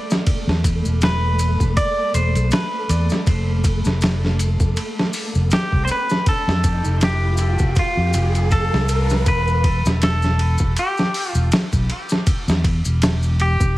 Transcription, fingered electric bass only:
0.47 E2
0.86 E1
1.60 E1
2.14 E1
2.35 B1
2.89 E2
3.27 F1
3.86 F1
4.60 F1
5.35 F1
5.73 C2
6.47 F2
6.85 F1
7.60 F1
7.97 F2
8.14 F1
8.73 C2
9.27 E1
9.85 E1
10.60 E1
11.35 E1
11.73 B1
12.48 E2
12.86 E1
13.61 E1

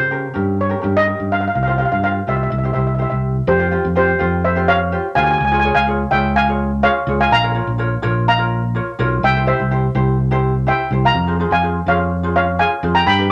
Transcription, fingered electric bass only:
0.00 C#3
0.36 G2
0.84 G2
1.20 G2
1.55 C2
1.92 G2
2.28 C2
2.52 C2
2.75 C2
3.12 C2
3.47 F2
3.85 F2
4.21 F2
5.16 D2
5.40 C#2
5.75 C#2
6.12 C#2
7.07 C#2
7.31 A#1
7.67 A#1
8.03 A#1
8.99 B1
9.23 C2
9.60 C2
9.95 C2
10.91 C2
11.14 F2
11.51 F2
11.86 F2
12.83 F2
13.06 G2

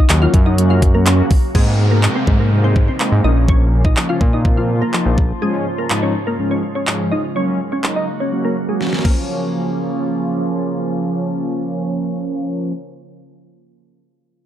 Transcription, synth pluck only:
0.22 F4 F5
0.46 D#4 D#5
0.70 F4 F5
0.95 A#3 A#4
1.55 G#3 G#4
1.91 A#3 A#4
2.15 C4 C5
2.40 A#3 A#4
2.64 C4 C5
2.88 C4 C5
3.24 D#4 D#5
3.49 C#4 C#5
3.85 D#4 D#5
4.09 F4 F5
4.33 D#4 D#5
4.57 F4 F5
4.82 A#3 A#4
5.42 G#3 G#4
5.78 A#3 A#4
6.03 C#4 C#5
6.27 A#3 A#4
6.51 C#4 C#5
6.75 C#4 C#5
7.12 D#4 D#5
7.36 C#4 C#5
7.72 C#4 C#5
7.96 D#4 D#5
8.20 C#4 C#5
8.45 A#3 A#4
8.69 G#3 G#4
9.05 A#3

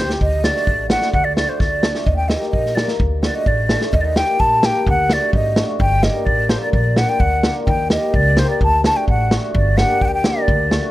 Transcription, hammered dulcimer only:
0.43 A3 D4 F#4
0.91 A3 D4 F#4
1.36 A3 D4 F#4
1.83 A3 D4 A4
2.29 A#3 D#4 G4
2.75 A#3 D#4 A#4
3.22 A3 D4 F#4
3.70 A3 D4 A4
4.17 A#3 D#4 G4
4.64 A#3 D#4 G4
5.10 A3 D4 F#4
5.56 A3 D4 F#4
6.04 A#3 D4 G4
6.50 A#3 D4 A4
6.96 A#3 D4 F4
7.44 A#3 D4 F4
7.90 A#3 D#4 G4
8.36 A#3 D#4 G4
8.83 A3 D4 F#4
9.31 A3 D4 F#4
9.78 A#3 D4 G4
10.25 A#3 D4 G4
10.71 A3 D4 F#4

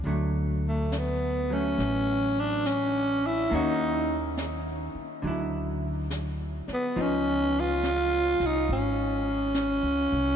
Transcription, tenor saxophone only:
0.68 A3
0.98 B3
1.53 C#4
2.40 D4
2.66 C#4
3.26 E4
3.54 D#4
6.73 B3
7.02 C#4
7.60 F4
8.46 D#4
8.73 C#4

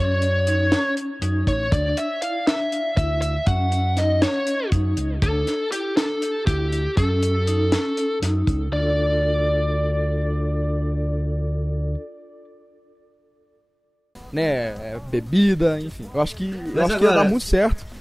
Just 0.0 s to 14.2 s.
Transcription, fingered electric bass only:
Already playing: F#2
1.22 F#2
1.47 A1
1.72 D2
2.97 D2
3.47 F#2
4.72 F#2
4.97 C#2
5.22 D2
6.47 D2
6.97 F#2
8.22 F#2
8.47 C#2
8.72 D2

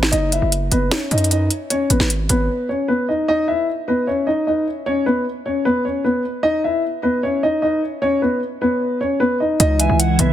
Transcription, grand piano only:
0.12 D#4 D#5
0.33 E4 E5
0.72 B3 B4
0.92 C#4 C#5
1.12 D#4 D#5
1.31 D#4 D#5
1.70 C#4 C#5
1.90 B3 B4
2.30 B3 B4
2.69 C#4 C#5
2.88 B3 B4
3.09 D#4 D#5
3.28 D#4 D#5
3.48 E4 E5
3.88 B3 B4
4.07 C#4 C#5
4.27 D#4 D#5
4.47 D#4 D#5
4.86 C#4 C#5
5.06 B3 B4
5.46 C#4 C#5
5.65 B3 B4
5.85 C#4 C#5
6.04 B3 B4
6.43 D#4 D#5
6.64 E4 E5
7.03 B3 B4
7.23 C#4 C#5
7.43 D#4 D#5
7.62 D#4 D#5
8.02 C#4 C#5
8.22 B3 B4
8.62 B3 B4
9.01 C#4 C#5
9.20 B3 B4
9.40 D#4 D#5
9.60 D#4 D#5
9.79 E4 E5
10.20 B3 B4

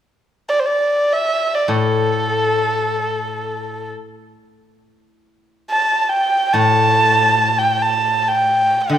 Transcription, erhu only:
0.49 D5
0.59 C5
0.66 D5
1.12 E5
1.55 D5
1.70 A4
5.70 A5
6.01 A5
6.09 G5
6.52 A5
7.58 G5
7.82 A5
8.28 G5
8.93 D5

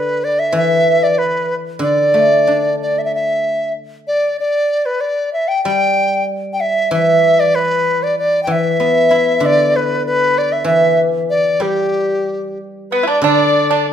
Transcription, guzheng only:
Already playing: D3
0.53 E3
1.79 D3
2.14 A3
2.47 D4
5.65 G3
6.91 E3
8.47 E3
8.80 B3
9.11 E4
9.40 D3
10.64 E3
11.60 G3
13.22 D3

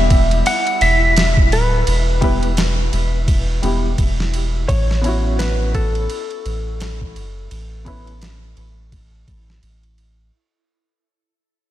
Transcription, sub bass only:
Already playing: E1
0.81 E1
1.51 D1
1.87 E1
2.93 E1
3.63 E1
3.98 E1
4.69 A1
6.46 A1
7.16 F#1
7.51 A1
8.57 A1
9.28 A1
9.63 A1

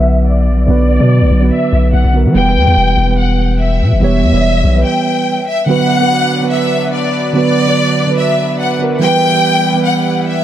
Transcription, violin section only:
Already playing: E5
0.27 D5
0.68 D5
1.52 E5
1.93 F#5
2.35 G5
3.18 F#5
3.60 E5
4.01 E5
4.85 G5
5.47 E5
5.68 F#5
6.52 E5
6.93 D5
7.35 D5
8.18 E5
8.60 F#5
9.02 G5
9.85 F#5
10.27 E5

